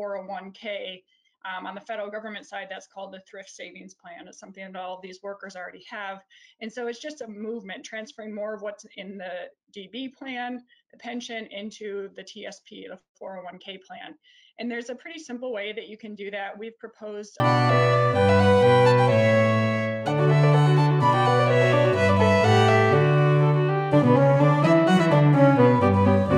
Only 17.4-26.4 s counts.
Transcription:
17.40 18.16 B2 soft
17.40 17.72 D4 soft
17.40 18.17 D5 medium
17.45 17.71 F#5 soft
17.69 18.16 B3 soft
17.69 17.94 E5 medium
17.93 18.17 D5 medium
18.15 18.60 G2 medium
18.15 18.60 B4 soft
18.15 19.10 B4 medium
18.15 18.30 G5 medium
18.29 18.41 E5 medium
18.39 18.64 F#5 medium
18.63 19.13 B2 soft
18.63 19.10 B4 soft
18.63 18.85 G5 medium
18.86 18.91 A5 medium
18.99 19.09 G5 medium
19.10 19.87 A2 soft
19.10 19.81 C#5 soft
19.10 19.85 C#5 soft
19.10 19.81 E5 medium
20.06 21.03 D3 soft
20.06 20.21 D4 soft
20.06 20.98 A4 soft
20.06 20.11 F#5 medium
20.19 20.32 F#4 soft
20.19 20.29 D5 soft
20.30 20.45 A4 soft
20.30 20.53 E5 soft
20.43 20.55 D5 soft
20.54 20.68 A4 soft
20.54 20.77 F#5 medium
20.67 20.80 F#4 soft
20.77 20.92 D4 soft
20.77 20.85 A5 medium
20.91 21.02 F#4 soft
21.01 21.95 B2 soft
21.01 21.16 D4 soft
21.01 21.48 D5 soft
21.01 21.13 B5 medium
21.14 21.28 F#4 soft
21.14 21.27 G5 medium
21.25 21.41 B4 soft
21.25 21.48 F#5 soft
21.39 21.52 D5 soft
21.48 21.63 B4 soft
21.48 21.95 C#5 medium
21.48 21.74 E5 medium
21.62 21.75 F#4 soft
21.72 21.86 D4 soft
21.72 21.95 D5 medium
21.84 21.95 F#4 soft
21.96 22.40 G2 medium
21.96 22.45 B4 medium
21.96 22.04 B4 soft
21.96 22.11 E5 medium
22.09 22.19 D5 medium
22.19 22.28 A4 soft
22.19 22.46 E5 medium
22.43 22.95 A2 soft
22.43 22.95 G4 soft
22.43 22.94 A4 medium
22.43 22.70 F#5 medium
22.68 22.94 E5 medium
22.92 23.72 D3 soft
22.92 23.68 F#4 soft
22.92 23.39 F#4 soft
22.92 23.68 D5 soft
23.43 23.55 A4 soft
23.57 23.70 F#4 soft
23.69 23.92 G4 soft
23.92 23.98 D3 medium
23.92 24.04 D4 medium
23.92 23.98 D4 medium
23.92 24.04 D5 medium
24.04 24.17 B2 soft
24.04 24.17 B3 soft
24.04 24.18 B4 soft
24.16 24.39 C#3 soft
24.16 24.41 C#4 soft
24.16 24.41 C#5 medium
24.40 24.48 D3 soft
24.40 24.64 D4 soft
24.40 24.63 D4 medium
24.40 24.63 D5 medium
24.63 24.87 E3 soft
24.63 24.89 E4 medium
24.63 24.71 E4 soft
24.63 24.71 E5 soft
24.87 24.98 F#3 medium
24.87 25.01 F#4 medium
24.87 25.00 F#4 medium
24.87 24.99 F#5 medium
24.99 25.12 E3 soft
24.99 25.10 E4 soft
24.99 25.13 E4 soft
24.99 25.05 E5 medium
25.11 25.37 D3 soft
25.11 25.19 D4 soft
25.11 25.35 D4 soft
25.11 25.19 D5 medium
25.34 25.58 C#3 soft
25.34 25.57 C#4 soft
25.34 25.60 C#4 medium
25.34 25.58 C#5 medium
25.58 25.82 B2 soft
25.58 25.66 B3 soft
25.58 25.81 B3 soft
25.58 25.82 B4 medium
25.82 26.24 G2 soft
25.82 25.90 B3 soft
25.82 25.90 G4 soft
25.82 25.87 D5 medium
25.94 26.06 B4 medium
26.05 26.14 B3 soft
26.05 26.14 G4 soft
26.05 26.28 C#5 medium
26.28 26.37 D2 soft
26.28 26.37 C4 soft
26.28 26.37 F#4 soft
26.28 26.37 D5 medium

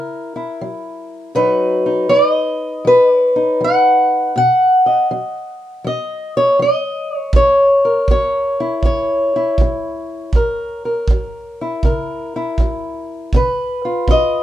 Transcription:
0.00 0.55 C#3 medium
0.00 0.35 E4 soft
0.00 1.31 A#4 soft
0.36 1.32 E4 soft
0.61 1.30 F#3 medium
1.35 2.05 B2 medium
1.35 2.09 F#3 soft
1.35 1.86 D#4 medium
1.35 2.84 B4 loud
1.86 3.35 D#4 soft
2.09 2.79 F#3 medium
2.09 2.29 D5 medium
2.29 3.06 D#5 medium
2.85 3.54 F#3 medium
2.85 4.36 B4 loud
3.06 3.19 D5 medium
3.19 3.59 C#5 medium
3.36 4.32 D#4 soft
3.61 4.30 F#3 medium
3.61 4.36 F#5 loud
4.36 5.05 B2 medium
4.36 5.86 F#5 loud
4.86 5.85 D#5 soft
5.11 5.80 F#3 medium
5.84 6.54 F#3 medium
5.84 6.35 D#5 medium
6.37 6.60 C#5 medium
6.59 7.29 F#3 medium
6.59 7.16 D#5 medium
7.16 7.35 C#5 medium
7.33 8.04 F#2 medium
7.33 8.10 C#5 medium
7.33 kick medium
7.85 10.31 A#4 soft
8.08 8.80 F#3 medium
8.08 8.84 C#5 medium
8.08 kick medium
8.60 9.34 E4 soft
8.83 9.54 C#3 medium
8.83 11.84 C#5 medium
8.83 kick medium
9.36 10.32 E4 soft
9.58 10.30 F#3 medium
9.58 kick medium
10.33 11.04 F#2 medium
10.33 10.84 A#4 medium
10.33 kick medium
10.85 11.84 A#4 soft
11.08 11.79 F#3 medium
11.08 kick medium
11.61 12.35 E4 soft
11.83 12.54 C#3 medium
11.83 13.31 A#4 soft
11.83 kick medium
12.36 13.31 E4 soft
12.58 13.29 F#3 medium
12.58 kick medium
13.33 14.04 C#3 medium
13.33 14.43 B4 medium
13.33 kick medium
13.85 14.43 F4 soft
14.08 14.43 C#4 medium
14.08 14.43 D#5 medium
14.08 kick medium

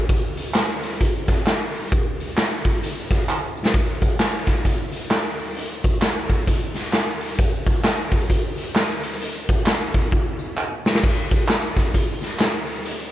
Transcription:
0.09 kick loud
0.09 closed hi-hat medium
0.37 closed hi-hat medium
0.37 tambourine medium
0.54 snare loud
0.54 clap loud
0.54 closed hi-hat medium
0.54 tambourine loud
0.70 closed hi-hat medium
0.83 snare soft
0.83 closed hi-hat medium
1.01 kick medium
1.01 closed hi-hat medium
1.01 tambourine soft
1.28 kick medium
1.28 snare soft
1.28 closed hi-hat medium
1.28 tambourine medium
1.37 closed hi-hat soft
1.46 snare medium
1.46 clap medium
1.46 closed hi-hat medium
1.46 tambourine medium
1.74 open hi-hat medium
1.74 tambourine medium
1.92 kick loud
1.92 closed hi-hat loud
1.92 tambourine soft
2.20 closed hi-hat medium
2.20 tambourine medium
2.37 snare loud
2.37 clap loud
2.37 closed hi-hat medium
2.37 tambourine loud
2.65 kick medium
2.65 closed hi-hat medium
2.65 tambourine soft
2.83 closed hi-hat medium
2.83 tambourine soft
3.11 kick medium
3.11 snare soft
3.11 closed hi-hat medium
3.11 tambourine medium
3.29 clap medium
3.29 tambourine medium
3.57 tambourine medium
3.65 snare medium
3.74 kick loud
3.74 closed hi-hat medium
4.02 kick medium
4.02 closed hi-hat medium
4.02 tambourine medium
4.20 snare loud
4.20 clap medium
4.20 closed hi-hat medium
4.20 tambourine loud
4.47 kick medium
4.47 snare soft
4.47 closed hi-hat medium
4.47 tambourine soft
4.65 kick medium
4.65 closed hi-hat medium
4.65 tambourine soft
4.92 closed hi-hat medium
4.92 tambourine medium
5.11 snare loud
5.11 clap medium
5.11 closed hi-hat medium
5.11 tambourine medium
5.39 open hi-hat medium
5.39 tambourine medium
5.57 closed hi-hat loud
5.84 kick medium
5.84 closed hi-hat medium
5.84 tambourine medium
6.02 snare loud
6.02 clap loud
6.02 closed hi-hat medium
6.02 tambourine loud
6.29 kick medium
6.29 closed hi-hat medium
6.29 tambourine soft
6.47 kick medium
6.47 closed hi-hat loud
6.47 tambourine soft
6.75 snare soft
6.75 closed hi-hat medium
6.75 tambourine medium
6.93 snare medium
6.93 clap medium
6.93 closed hi-hat medium
6.93 tambourine medium
7.21 closed hi-hat medium
7.21 tambourine medium
7.30 closed hi-hat soft
7.37 kick loud
7.37 closed hi-hat loud
7.37 tambourine soft
7.67 kick medium
7.67 closed hi-hat medium
7.67 tambourine medium
7.84 snare loud
7.84 clap loud
7.84 closed hi-hat medium
7.84 tambourine loud
8.12 kick medium
8.12 closed hi-hat medium
8.12 tambourine soft
8.20 closed hi-hat medium
8.30 kick medium
8.30 closed hi-hat medium
8.30 tambourine soft
8.56 closed hi-hat medium
8.56 tambourine medium
8.75 snare loud
8.75 clap medium
8.75 closed hi-hat medium
8.75 tambourine medium
9.03 closed hi-hat medium
9.03 tambourine medium
9.20 closed hi-hat loud
9.20 tambourine soft
9.49 kick loud
9.49 closed hi-hat medium
9.49 tambourine medium
9.66 snare loud
9.66 clap loud
9.66 closed hi-hat medium
9.66 tambourine loud
9.94 kick medium
9.94 closed hi-hat medium
10.12 kick medium
10.12 tambourine soft
10.39 tambourine medium
10.57 clap medium
10.57 tambourine medium
10.85 snare loud
10.85 tambourine medium
10.95 snare medium
11.02 kick loud
11.02 crash medium
11.02 tambourine soft
11.31 kick loud
11.31 closed hi-hat medium
11.31 tambourine medium
11.48 snare loud
11.48 clap loud
11.48 closed hi-hat medium
11.48 tambourine loud
11.77 kick medium
11.77 snare soft
11.77 closed hi-hat medium
11.77 tambourine soft
11.94 kick medium
11.94 closed hi-hat medium
11.94 tambourine soft
12.21 snare soft
12.21 closed hi-hat medium
12.21 tambourine medium
12.39 snare loud
12.39 clap medium
12.39 closed hi-hat medium
12.39 tambourine medium
12.67 open hi-hat medium
12.67 tambourine medium
12.83 closed hi-hat medium
12.83 tambourine soft

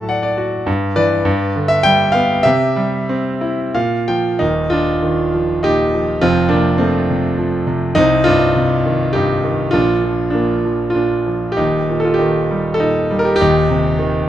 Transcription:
0.00 0.64 A2 medium
0.00 0.35 F#3 medium
0.00 0.36 F#4 medium
0.00 0.65 A4 medium
0.00 0.09 F#5 medium
0.00 0.69 A5 medium
0.09 0.21 D5 medium
0.09 0.23 F#5 medium
0.23 0.64 D5 medium
0.38 0.66 F#4 medium
0.66 1.23 G2 medium
0.96 1.25 E3 medium
0.96 1.81 B4 medium
0.96 1.73 D5 medium
1.25 2.42 G2 medium
1.56 2.43 D3 medium
1.68 1.85 E5 loud
1.83 2.44 G3 medium
1.83 2.15 G5 loud
2.12 2.45 B3 medium
2.12 2.46 F5 medium
2.43 3.71 C3 medium
2.43 3.71 G4 medium
2.43 3.70 E5 loud
2.76 3.72 G3 medium
3.09 3.73 C4 medium
3.41 3.74 E4 medium
3.74 4.38 A#2 medium
3.74 4.06 F5 medium
4.08 4.39 F3 medium
4.08 4.38 G5 medium
4.39 6.19 D#1 medium
4.39 6.19 D#2 medium
4.39 4.69 A#3 medium
4.39 4.72 D#4 medium
4.70 5.63 A#2 soft
4.70 5.30 D4 medium
4.70 5.28 F4 medium
5.03 6.19 D#3 medium
5.34 5.92 F3 soft
5.63 6.21 A#2 soft
5.63 6.18 D#4 medium
5.63 6.24 G4 medium
5.94 6.22 F3 medium
6.21 7.93 F1 medium
6.21 7.93 F2 medium
6.21 6.49 C4 medium
6.21 6.52 F4 loud
6.49 7.09 C3 medium
6.49 6.77 A#3 medium
6.49 6.80 D4 medium
6.78 7.37 F3 medium
6.78 7.64 A3 medium
6.78 7.63 C4 medium
7.10 7.65 C3 medium
7.39 7.95 F3 medium
7.67 7.96 C3 medium
7.95 9.70 C2 medium
7.95 8.25 C4 medium
7.95 8.26 D#4 loud
8.24 9.13 G2 medium
8.24 8.81 D4 medium
8.24 8.80 F4 loud
8.56 9.71 C3 medium
8.85 9.43 D#3 medium
9.13 9.72 G2 medium
9.13 9.71 D#4 medium
9.13 9.75 G4 medium
9.44 9.73 D#3 medium
9.71 11.55 A#1 medium
9.71 10.33 A#2 medium
9.71 10.29 D4 medium
9.71 10.35 F4 medium
10.04 10.64 F3 soft
10.30 10.92 A#3 medium
10.30 10.93 D4 medium
10.35 10.94 A#2 soft
10.65 11.25 F3 soft
10.90 11.58 F4 medium
10.95 11.57 A#2 soft
10.95 11.54 D4 medium
11.27 11.58 F3 soft
11.52 12.04 G4 medium
11.57 13.36 D#1 medium
11.57 13.37 D#2 medium
11.57 12.01 D#4 medium
11.90 12.80 A#2 soft
12.00 12.18 A4 medium
12.05 12.19 F4 medium
12.14 12.80 G4 medium
12.19 13.37 D#3 medium
12.19 12.76 D#4 medium
12.51 13.09 G3 soft
12.74 13.24 A4 medium
12.80 13.39 A#2 soft
12.80 13.22 D#4 medium
13.11 13.40 G3 medium
13.19 13.38 A#4 medium
13.25 13.34 G4 medium
13.36 14.28 G4 loud
13.40 14.28 D#1 medium
13.40 14.28 D#2 medium
13.40 14.28 D#4 medium
13.70 14.28 C3 medium
13.99 14.28 D#3 medium

